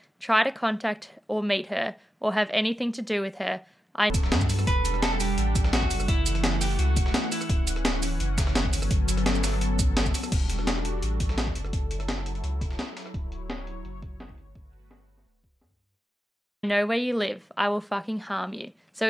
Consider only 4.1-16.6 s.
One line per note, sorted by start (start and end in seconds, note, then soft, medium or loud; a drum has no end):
4.10 4.33 D1 medium
4.10 4.66 F#3 medium
4.10 4.66 B3 medium
4.10 4.64 C#4 medium
4.10 6.05 A4 medium
4.14 kick loud
4.14 closed hi-hat medium
4.14 shaker medium
4.23 snare medium
4.32 4.66 G2 medium
4.32 snare loud
4.32 closed hi-hat medium
4.41 kick medium
4.41 shaker soft
4.49 closed hi-hat medium
4.49 open hi-hat medium
4.49 shaker medium
4.59 cross-stick soft
4.59 shaker soft
4.67 5.36 E1 loud
4.67 6.07 G3 medium
4.67 6.07 D4 medium
4.67 5.02 B4 loud
4.67 8.69 F#5 medium
4.67 kick loud
4.67 closed hi-hat medium
4.85 closed hi-hat medium
4.85 shaker medium
4.94 cross-stick soft
5.02 5.12 A4 loud
5.02 snare loud
5.02 closed hi-hat medium
5.13 5.20 A4 medium
5.20 5.69 G4 loud
5.20 closed hi-hat medium
5.20 open hi-hat medium
5.20 shaker medium
5.38 5.89 A1 medium
5.38 closed hi-hat medium
5.55 kick loud
5.55 closed hi-hat medium
5.55 shaker medium
5.64 cross-stick soft
5.64 snare medium
5.73 6.09 F#4 loud
5.73 snare loud
5.73 closed hi-hat medium
5.82 kick medium
5.91 6.07 F#1 medium
5.91 closed hi-hat medium
5.91 open hi-hat medium
5.91 shaker medium
6.00 cross-stick soft
6.00 shaker soft
6.08 6.78 F#1 loud
6.08 7.48 E3 medium
6.08 7.48 A3 medium
6.08 6.63 E4 loud
6.08 kick loud
6.08 closed hi-hat medium
6.26 closed hi-hat medium
6.26 shaker medium
6.35 cross-stick soft
6.35 closed hi-hat soft
6.44 snare loud
6.44 closed hi-hat medium
6.61 6.79 G4 medium
6.61 closed hi-hat medium
6.61 open hi-hat medium
6.61 shaker medium
6.70 closed hi-hat soft
6.79 6.98 C#2 medium
6.79 7.33 F#4 loud
6.79 closed hi-hat medium
6.96 7.12 E1 medium
6.96 kick loud
6.96 closed hi-hat medium
6.96 shaker medium
7.06 snare medium
7.14 snare loud
7.14 closed hi-hat medium
7.32 7.98 E4 medium
7.32 closed hi-hat medium
7.32 open hi-hat medium
7.32 shaker medium
7.41 cross-stick soft
7.41 shaker soft
7.49 8.19 D1 loud
7.49 8.72 E3 medium
7.49 10.29 C#4 medium
7.49 kick loud
7.49 closed hi-hat medium
7.67 closed hi-hat loud
7.67 closed hi-hat medium
7.67 shaker medium
7.76 cross-stick soft
7.85 snare loud
7.85 closed hi-hat medium
8.03 closed hi-hat medium
8.03 open hi-hat medium
8.03 shaker medium
8.20 8.72 F#1 loud
8.20 closed hi-hat medium
8.38 kick loud
8.38 snare loud
8.38 closed hi-hat medium
8.38 closed hi-hat loud
8.38 shaker medium
8.47 cross-stick soft
8.47 snare medium
8.55 snare loud
8.55 closed hi-hat medium
8.64 kick medium
8.73 8.89 G1 medium
8.73 10.30 F#3 medium
8.73 10.30 B3 medium
8.73 10.30 A4 medium
8.73 closed hi-hat medium
8.73 open hi-hat medium
8.73 shaker medium
8.82 cross-stick soft
8.82 shaker soft
8.91 9.81 G1 loud
8.91 kick loud
8.91 closed hi-hat medium
9.08 closed hi-hat loud
9.08 closed hi-hat medium
9.08 shaker medium
9.17 cross-stick soft
9.17 closed hi-hat soft
9.26 snare loud
9.26 closed hi-hat medium
9.35 shaker soft
9.44 snare loud
9.44 closed hi-hat medium
9.44 open hi-hat medium
9.44 shaker medium
9.61 closed hi-hat medium
9.79 9.89 B1 medium
9.79 kick loud
9.79 closed hi-hat loud
9.79 closed hi-hat medium
9.79 shaker medium
9.88 10.13 G1 medium
9.97 snare loud
9.97 closed hi-hat medium
10.06 kick medium
10.06 shaker soft
10.14 closed hi-hat medium
10.14 open hi-hat medium
10.14 shaker medium
10.23 cross-stick soft
10.23 shaker soft
10.32 11.01 E1 loud
10.32 11.72 G3 medium
10.32 11.72 D4 medium
10.32 11.72 F#4 medium
10.32 13.12 A4 medium
10.32 kick loud
10.32 closed hi-hat medium
10.32 crash medium
10.49 closed hi-hat medium
10.59 cross-stick soft
10.67 snare loud
10.67 closed hi-hat medium
10.85 closed hi-hat medium
11.02 11.54 A1 medium
11.02 closed hi-hat medium
11.20 kick loud
11.20 closed hi-hat loud
11.20 closed hi-hat medium
11.29 cross-stick soft
11.29 snare medium
11.38 snare loud
11.38 closed hi-hat medium
11.47 kick medium
11.55 11.71 F#1 medium
11.55 closed hi-hat medium
11.65 cross-stick soft
11.73 12.42 F#1 loud
11.73 13.13 F#3 medium
11.73 14.35 E4 medium
11.73 kick loud
11.73 closed hi-hat medium
11.91 closed hi-hat medium
12.00 cross-stick soft
12.00 closed hi-hat soft
12.08 snare loud
12.08 closed hi-hat medium
12.26 closed hi-hat medium
12.35 closed hi-hat soft
12.44 12.63 C#2 medium
12.44 closed hi-hat medium
12.61 12.77 E1 medium
12.61 kick loud
12.61 closed hi-hat medium
12.71 snare medium
12.79 snare loud
12.79 closed hi-hat medium
12.97 snare loud
12.97 closed hi-hat medium
13.06 cross-stick soft
13.14 13.83 D1 loud
13.14 14.37 F#3 medium
13.14 15.94 C#5 medium
13.14 kick loud
13.14 closed hi-hat medium
13.32 closed hi-hat medium
13.50 snare loud
13.50 closed hi-hat medium
13.67 closed hi-hat medium
13.85 14.36 F#1 medium
13.85 closed hi-hat medium
14.02 kick loud
14.02 closed hi-hat medium
14.20 snare loud
14.20 closed hi-hat medium
14.29 kick medium
14.38 14.54 G1 medium
14.38 15.95 A3 medium
14.38 15.95 F#4 medium
14.38 15.95 B4 medium
14.38 closed hi-hat medium
14.55 15.25 G1 loud
14.55 kick loud
14.55 closed hi-hat medium
14.73 closed hi-hat medium
14.91 snare loud
14.91 closed hi-hat medium
15.08 closed hi-hat medium
15.17 snare soft
15.26 15.63 D1 medium
15.26 closed hi-hat medium
15.44 kick loud
15.44 closed hi-hat medium
15.61 15.95 G2 medium
15.61 snare loud
15.61 closed hi-hat medium
15.70 kick medium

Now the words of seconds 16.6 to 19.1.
know where you live. I will fucking harm you. So